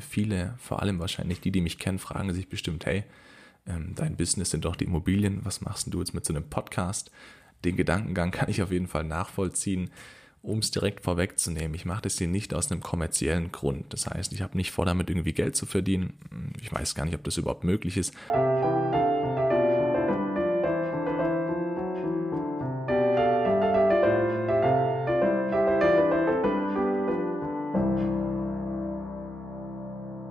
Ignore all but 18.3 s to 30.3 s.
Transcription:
<<
  \new Staff \with { instrumentName = "Grand piano" } { \time 4/4 \key c \major \tempo 4 = 101 <g' e''>8 <b' g''>8 <a' f''>8. <g' e''>16 <f' d''>8. <e' c''>16 <d' b'>8 <f' d''>8 | <e' c''>8. <d' b'>16 <e' c''>2~ <e' c''>8 r8 | <g' d''>8 <a' f''>8 <g' e''>16 <a' f''>16 <g' e''>16 <f' d''>16 <f' c''>8. <g' e''>16 <a' f''>8. <f' d''>16 | <e' c''>8 <g' e''>16 <e' c''>16 <f' d''>16 <d' b'>16 <e' c''>16 <c' a'>16 <d' b'>8 <b g'>8 <d' b'>4 |
<c, g, e g c' e' c''>1 | }
  \new Staff \with { instrumentName = "Grand piano" } { \clef bass \time 4/4 \key c \major c8 e8 d8 c8 b,8 d8 g8 f8 | e8 d8 e8 f8 fis8 e8 d8 c8 | b,4 g,4 a,4 c4 | g4 e4 g4 f8 d8 |
r1 | }
>>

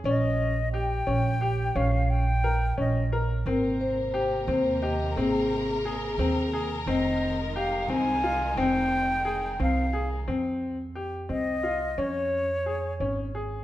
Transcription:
<<
  \new Staff \with { instrumentName = "Flute" } { \time 5/8 \key f \minor \tempo 4 = 88 ees''4 g''4. | f''8 g''4 ees''8. r16 | r2 r8 | r2 r8 |
ees''4 f''8 aes''4 | g''4. f''8. r16 | r4. ees''4 | des''2 r8 | }
  \new Staff \with { instrumentName = "Vibraphone" } { \time 5/8 \key f \minor r2 r8 | r2 r8 | bes'8 c''4 c''8 ees''8 | aes'2 r8 |
r2 r8 | r2 r8 | r2 r8 | r2 r8 | }
  \new Staff \with { instrumentName = "Grand piano" } { \time 5/8 \key f \minor des'4 g'8 des'8 g'8 | des'4 bes'8 des'8 bes'8 | c'4 g'8 c'8 g'8 | c'4 aes'8 c'8 aes'8 |
c'4 g'8 c'8 f'8 | c'4 aes'8 c'8 aes'8 | c'4 g'8 c'8 f'8 | des'4 aes'8 des'8 aes'8 | }
  \new Staff \with { instrumentName = "String section" } { \clef bass \time 5/8 \key f \minor << { r2 r8 | r2 r8 | bes'2~ bes'8~ | bes'2~ bes'8~ |
bes'2~ bes'8~ | bes'2~ bes'8 | r2 r8 | r2 r8 | } \\ { r2 r8 | r2 r8 | <c bes>2~ <c bes>8~ | <c bes>2~ <c bes>8 |
<ees aes>2~ <ees aes>8~ | <ees aes>2~ <ees aes>8 | r2 r8 | r2 r8 | } >> }
  \new Staff \with { instrumentName = "Upright bass" } { \clef bass \time 5/8 \key f \minor bes,,4. bes,,4 | bes,,4. bes,,4 | aes,,4. ees,4 | aes,,4. ees,4 |
f,,4. c,4 | f,,4. c,4 | f,4. c,4 | f,4. aes,,4 | }
>>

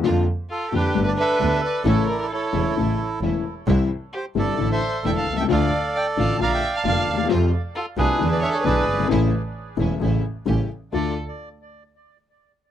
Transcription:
<<
  \new Staff \with { instrumentName = "Bandoneon" } { \time 4/4 \key d \minor \tempo 4 = 132 << { r4 a'8 b'8. d''16 e''4 d''8 | cis''8 d''16 d''16 cis''4 r2 | r4 c''8 d''8. e''8. g''16 a''8 g''16 | f''4 g''8 a''8 bes''16 g''8 a''16 a''8. r16 |
r4 a'8 b'8. d''16 e''16 cis''16 d''4 | r1 | d''8 r2. r8 | } \\ { r4. d'4 <a' b'>4. | <e' a'>4 <e' a'>2 r4 | r4. a'8. a'4.~ a'16 | <a' d''>2 <d'' f''>4 <d'' f''>4 |
r4. <d' gis'>4. <gis' b'>4 | r1 | r1 | } >> }
  \new Staff \with { instrumentName = "Violin" } { \time 4/4 \key d \minor r4 f'8 g'8. b'16 b'4 b'8 | a'8 bes'16 bes'16 a'4 r2 | r4 g'8 a'8. c''8. e''16 f''8 e''16 | d''4 d''8 f''8 f''16 e''8 f''16 f''8. r16 |
r4 f'8 gis'8. b'16 cis''16 a'16 b'4 | r1 | a'8 r2. r8 | }
  \new Staff \with { instrumentName = "String section" } { \time 4/4 \key d \minor <bes d' f'>8 r4 <bes d' f'>8 <a b g'>8 r8 <a b g'>8 r8 | <a cis' e'>8 r4 <a cis' e'>8 <a cis' e'>8 r8 <a cis' e'>8 r8 | <g c' e'>8 r4 <g c' e'>8 <a d' e'>8 r8 <a d' e'>8 r8 | <a d' f'>8 r4 <a d' f'>8 <bes d' f'>8 r8 <bes d' f'>8 r8 |
<a c' f'>8 r4 <a c' f'>8 <gis d' e'>8 r8 <gis d' e'>8 r8 | <a cis' e'>8 r4 <a cis' e'>8 <a cis' e'>8 r8 <a cis' g'>8 r8 | <a d' f'>8 r2. r8 | }
  \new Staff \with { instrumentName = "Upright piano" } { \clef bass \time 4/4 \key d \minor <f, d f bes f'>8 r4 <f, d f bes f'>8 <g,, g, d a b g'>8 r8 <d, d a b g'>8 r8 | <a,, a, cis e a e'>8 r4 <e,, e, cis e a e'>8 <a,, a, cis e a e'>8 r8 <e,, e, cis e a e'>8 r8 | <c, c e g e'>8 r4 <g,, g, c e g e'>8 <a,, a, d e a e'>8 r8 <e,, e, d e a e'>8 r32 b,,32 c,32 cis,32 | <d, d f a f'>8 r4 <a,, a, d f a f'>8 <bes,, bes, d f bes f'>8 r8 <f,, f, d f bes f'>8 r32 d,32 ees,32 e,32 |
<f, c f a f'>8 r4 <c, c f a f'>8 <e, d e gis b e'>8 r8 <b,, b, d gis b e'>8 r32 fis,,32 g,,32 gis,,32 | <a,, a, cis e a e'>8 r4 <e,, e, cis e a e'>8 <a,, a, cis e a e'>8 r8 <a,, a, cis g a e'>8 r8 | <d, a d' f'>8 r2. r8 | }
  \new Staff \with { instrumentName = "Double bass" } { \clef bass \time 4/4 \key d \minor f,8 r4 f,8 g,,8 r8 d,8 r8 | a,,8 r4 e,,8 a,,8 r8 e,,8 r8 | c,8 r4 g,,8 a,,8 r8 e,,8 c,8 | d,8 r4 a,,8 bes,,8 r8 f,,8 ees,8 |
f,8 r4 c,8 e,8 r8 b,,8 g,,8 | a,,8 r4 e,,8 a,,8 r8 a,,8 r8 | d,8 r2. r8 | }
>>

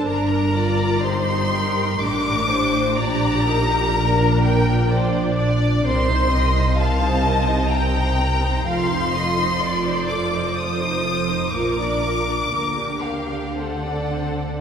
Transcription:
<<
  \new Staff \with { instrumentName = "Violin section" } { \time 3/4 \key g \minor \tempo 4 = 62 bes''4 c'''4 d'''4 | bes''4. g''8 r4 | c'''4 a''4 bes''4 | c'''4. d'''8 ees'''4 |
d'''4. f''8 fis''4 | }
  \new Staff \with { instrumentName = "Violin section" } { \time 3/4 \key g \minor bes'8 d''8 c''8 bes'8 bes'8 c''8 | d''8 bes'4. c''8 d''8 | c''8 ees''8 f''8 ees''8 g''4 | f''8 ees''8 d''4 c''8 c''8 |
bes'4 bes'8 g'8 a'4 | }
  \new Staff \with { instrumentName = "Viola section" } { \time 3/4 \key g \minor << { bes'4 g'2 | g'4 bes'8 bes'8 d''4 | bes'16 c''16 bes'16 c''16 bes'16 c''16 bes'16 c''16 bes'16 c''16 bes'16 c''16 | a'16 c''16 a'16 c''16 a'16 c''16 a'16 c''16 a'16 c''16 a'16 c''16 |
bes'16 d''16 bes'16 d''16 bes'16 g'16 bes'16 g'16 c''16 d''16 c''16 d''16 | } \\ { d'8 f'8 ees'4 d'4 | d'8 ees'8 d'4 d'4 | c'16 ees'16 c'16 ees'16 c'16 ees'16 c'16 ees'16 c'16 ees'16 c'16 ees'16 | f'16 ees'16 f'16 ees'16 f'16 ees'16 f'16 ees'16 f'16 ees'16 f'16 ees'16 |
f'16 d'16 f'16 d'16 bes16 d'16 bes16 d'16 c'16 d'16 c'16 d'16 | } >> }
  \new Staff \with { instrumentName = "Cello section" } { \clef bass \time 3/4 \key g \minor g,2 a,4 | bes,2. | c2. | f,2. |
bes,4 d2 | }
  \new Staff \with { instrumentName = "Double bass section" } { \clef bass \time 3/4 \key g \minor g,,2 a,,4 | bes,,2. | c,2. | f,,2. |
bes,,4 d,2 | }
>>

